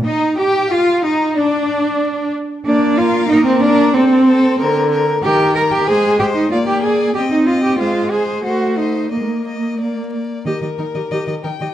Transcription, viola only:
\new Staff \with { instrumentName = "Viola" } { \time 2/4 \key ees \major \tempo 4 = 92 ees'8 g'8 f'8 ees'8 | d'4. r8 | bes4 bes4 | c'4 d4 |
ees4 aes4 | bes4 c'4 | aes4 a4 | bes4 bes4 |
g'16 g'16 ees'16 g'16 g'16 g'16 ees'16 g'16 | }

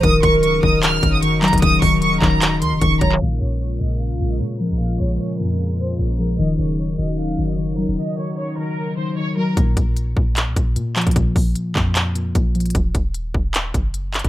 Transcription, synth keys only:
\new Staff \with { instrumentName = "Synth keys" } { \clef bass \time 4/4 \key bes \minor \tempo 4 = 151 ees8 ees4 ees4 ees8 ees8 ges8 | ees8 ees4 ees4 ees8 ees8 ges8 | bes,8 bes,4 bes,4 bes,8 bes,8 f8 | bes,8 bes,4 bes,4 bes,8 bes,8 f8 |
ees8 ees4 ees4 ees8 ees8 ges8 | ees8 ees4 ees4 ees8 ees8 ges8 | bes,8 bes,4 bes,4 bes,8 bes,8 f8 | bes,8 bes,4 bes,4 bes,8 bes,8 f8 |
r1 | }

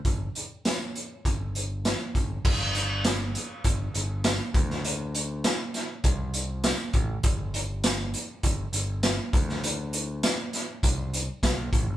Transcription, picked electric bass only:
\new Staff \with { instrumentName = "Picked electric bass" } { \clef bass \time 4/4 \key a \dorian \tempo 4 = 100 g,,8 r4. g,,4. g,,8 | g,,2 g,,8 g,,4 d,8~ | d,4. r8 c,4. a,,8 | g,,2 g,,8 g,,4 d,8~ |
d,4. r8 c,4 c,16 b,,16 a,,16 g,,16 | }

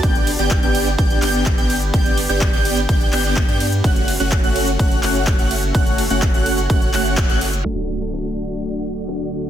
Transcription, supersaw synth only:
\new Staff \with { instrumentName = "Supersaw synth" } { \time 4/4 \key d \major \tempo 4 = 126 <b d' g' d'' g''>8 r16 <b d' g' d'' g''>8 <b d' g' d'' g''>8 r16 <b d' g' d'' g''>8 <b d' g' d'' g''>8. <b d' g' d'' g''>16 r8 | <b d' g' d'' g''>8 r16 <b d' g' d'' g''>8 <b d' g' d'' g''>8 r16 <b d' g' d'' g''>8 <b d' g' d'' g''>8. <b d' g' d'' g''>16 r8 | <a cis' fis' cis'' fis''>8 r16 <a cis' fis' cis'' fis''>8 <a cis' fis' cis'' fis''>8 r16 <a cis' fis' cis'' fis''>8 <a cis' fis' cis'' fis''>8. <a cis' fis' cis'' fis''>16 r8 | <a cis' fis' cis'' fis''>8 r16 <a cis' fis' cis'' fis''>8 <a cis' fis' cis'' fis''>8 r16 <a cis' fis' cis'' fis''>8 <a cis' fis' cis'' fis''>8. <a cis' fis' cis'' fis''>16 r8 |
<a d' fis' d'' fis''>1 | }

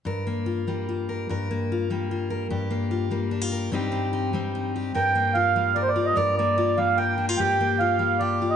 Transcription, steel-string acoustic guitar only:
\new Staff \with { instrumentName = "Steel-string acoustic guitar" } { \time 3/4 \key g \minor \tempo 4 = 148 << { bes'8 bes8 f'8 bes8 f'8 bes'8 | bes'8 bes8 f'8 bes8 f'8 bes'8 | g'8 bes8 f'8 bes8 d'16 f'16 bes'8 | <g c' ees' g'>8 c'8 ees'8 c'8 ees'8 g'8 |
bes'8 bes8 f'4 bes'8 f'8 | bes'8 bes8 f'4 bes'8 d'16 f'16 | g'8 bes8 f'4 g'8 f'8 | } \\ { g,4. g4. | g,4. g4. | g,4. g4. | g,4. g4. |
g,4. g4. | g,4. g4. | g,4. g4. | } >> }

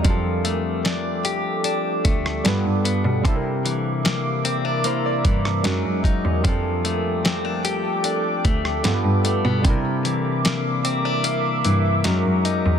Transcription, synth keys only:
\new Staff \with { instrumentName = "Synth keys" } { \time 4/4 \key f \major \tempo 4 = 75 << { r1 | r2 <e' c''>16 d''8 <d' bes'>8 r8. | r1 | r1 | } \\ { <g c' d' f' a'>2. <g b d' f' b'>4 | <g c' d' e' a' bes'>2. <aes des' ees' ges' bes'>4 | <g c' d' f' a'>2. <g b d' f' a' b'>4 | <g c' d' e' bes'>2. <aes des' ees' ges' bes'>4 | } >> }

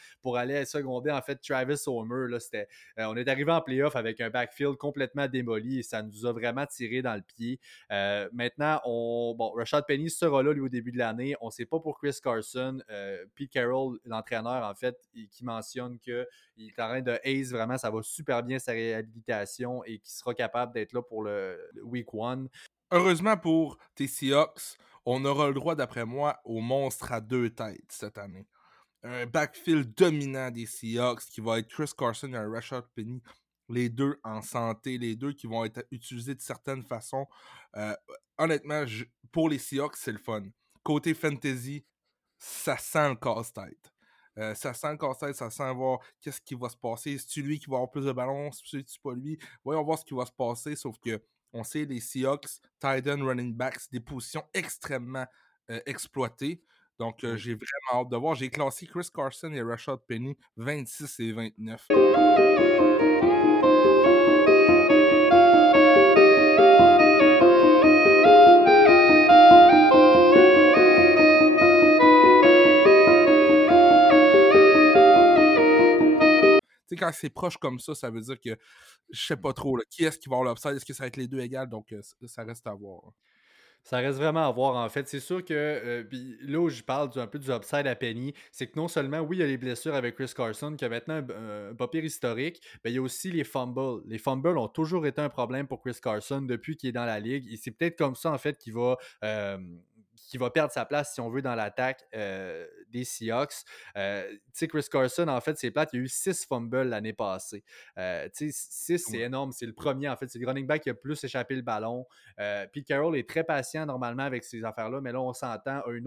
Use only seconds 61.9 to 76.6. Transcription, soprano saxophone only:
\new Staff \with { instrumentName = "Soprano saxophone" } { \time 5/4 \key ees \mixolydian \tempo 4 = 143 c''8 f''8 ees''8 des''8 c''8 bes'8 aes'4 c''4 | des''4 ees''4 des''4 f''4 des''4 | ees''4 f''4 ees''8 des''8 c''4 ees''4 | f''4 g''8 ees''4 f''4 g''8 c''4 |
cis''4 dis''4 dis''8. r16 dis''4 b'4 | des''4 ees''4 des''4 f''4 des''4 | ees''4 f''4 ees''8 bes'4 r8 ees''8 ees''8 | }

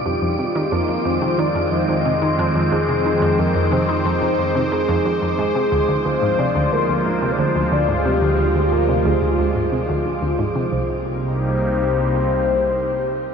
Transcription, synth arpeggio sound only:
\new Staff \with { instrumentName = "Synth arpeggio sound" } { \clef bass \time 4/4 \key c \minor \tempo 4 = 90 f,16 f,16 c16 ees16 f,16 f,16 f,16 c16 ees16 f,16 f,16 f,16 c16 ees16 f,16 f,16 | f,16 c16 ees16 f,16 f,16 f,16 c16 ees16 f,16 f,16 f,16 c16 ees16 f,16 f,16 f,16 | aes,16 c16 d,16 d,16 d,16 aes,16 c16 d,16 d,16 d,16 aes,16 c16 d,16 d,16 d,16 aes,16 | c16 d,16 d,16 d,16 aes,16 c16 d,16 d,16 d,16 aes,16 c16 d,16 d,16 d,16 aes,16 c16 |
c,8 r2. r8 | }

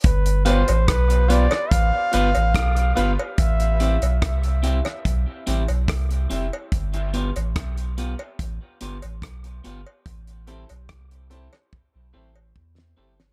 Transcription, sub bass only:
\new Staff \with { instrumentName = "Sub bass" } { \clef bass \time 4/4 \key a \minor \tempo 4 = 72 g,,8. a,,16 b,,8. r16 a,,16 r16 g,,16 a,,16 b,,8 g,,16 r16 | a,,8. b,,16 c,8. r16 b,,16 r16 a,,16 b,,16 c,8 f,,16 r16 | g,,8. a,,16 b,,8. r16 a,,16 r16 g,,16 a,,16 b,,8 g,,16 r16 | a,,8. b,,16 c,8. r8 b,,16 a,,8 e,8 g,,8 | }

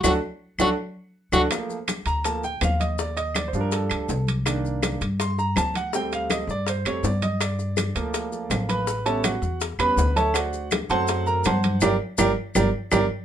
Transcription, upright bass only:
\new Staff \with { instrumentName = "Upright bass" } { \clef bass \time 4/4 \key g \minor \tempo 4 = 163 d,8 r4 d,8 r4. d,8 | r4. d,4. ees,4~ | ees,4. g,4 d,8 c,4~ | c,4. g,4. d,4~ |
d,4. g,4 r8 g,4~ | g,4. d,4. a,,4~ | a,,4. e,4 e,8 d,4~ | d,4. fis,4. g,4 |
g,,8 r8 g,,8 r8 g,,8 r8 g,,8 r8 | }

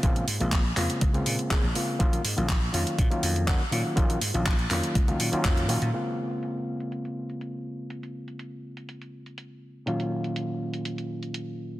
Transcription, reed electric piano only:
\new Staff \with { instrumentName = "Reed electric piano" } { \time 4/4 \key bes \minor \tempo 4 = 122 <des aes bes c' f'>8 r16 <des aes bes c' f'>8 r16 <des aes bes c' f'>8. <des aes bes c' f'>8. <des aes bes c' aes'>16 r16 <des aes bes c' f'>8 | <ees ges bes des' f'>8 r16 <ees ges bes des' f'>8 r16 <ees ges bes des' f'>8. <ees ges bes des' f'>8. <ees ges bes des' ges'>16 r16 <ees ges bes des' f'>8 | <ees ges bes des' f'>8 r16 <ees ges bes des' f'>8 r16 <ees ges bes des' f'>8. <ees ges bes des' f'>8 <ees ges bes des' f'>8. <ees ges bes des' f'>8 | <des aes bes c' f'>1~ |
<des aes bes c' f'>1 | <bes, ees ges bes des' f'>1 | }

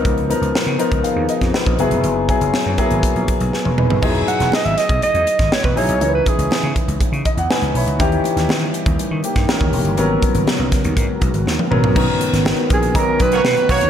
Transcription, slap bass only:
\new Staff \with { instrumentName = "Slap bass" } { \clef bass \time 4/4 \key e \lydian \tempo 4 = 121 cis,8. cis,16 r16 cis16 r16 cis,16 r16 dis,16 r16 eis,16 r16 ais,,16 fis,,16 e,,16 | fis,,8. fis,,16 r16 fis,16 r16 gis,,16 r16 ais,,16 r16 b,,16 r16 e,,16 e,,16 fis,,16 | e,,8 r16 e,,16 r16 gis,,16 r16 b,,16 r16 e,16 r16 gis,,16 r16 e,,16 ais,,16 b,,16 | cis,8 r16 cis,16 r16 cis16 r16 cis,16 r16 cis16 r16 e,16 r16 cis,16 b,,16 cis,16 |
dis,8 r16 dis,16 dis8 r16 dis,16 r16 dis16 r16 g,16 r16 dis,16 e,,16 g,,16 | gis,,8 r16 gis,,16 r16 b,,16 r16 dis,16 gis,16 r16 b,,16 gis,,16 dis,16 r16 gis,,16 ais,,16 | b,,16 r8 gis,,8 r16 ais,,8 b,,8 b,,8 b,16 r16 b,,16 dis,16 | }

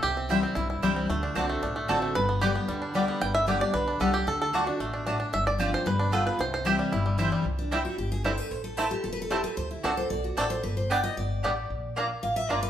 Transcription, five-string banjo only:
\new Staff \with { instrumentName = "Five-string banjo" } { \time 4/4 \key c \major \tempo 4 = 226 << { g'2 e'4. r8 | r2. a'4 | b'4 g'4. r4. | g''8 e''4 d''8 b'4 a'8 g'8 |
a'8 a'8 fis'4 r2 | e''8 d''4 c''8 b'4 a'8 b'8 | c''8 c''8 g'4 r2 | r4 <g c' e'>8 r4. <g c' e'>8 r8 |
r4 <a c' e'>8 r4. <a c' e'>8 r8 | r4 <a c' d'>8 r4. <a c' d'>8 r8 | r4 <g b d'>8 r4. <g b d'>8 r8 | r4 <bes d'>8 r4. <bes d'>8 r8 | } \\ { r8 c'8 g8 c'4 e'8 g8 c'8 | a8 d'8 c'8 a8 d'8 a4 a8 | r8 b4 b8 g8 d'8 g8 b8~ | b4 d'4. d'4. |
r4. d'8 a8 d'8 d'8 d'8 | r4 g'4 r8 d'4. | r4. g8 e'8 g8 e'8 g8 | r1 |
r1 | r1 | r1 | r1 | } >> }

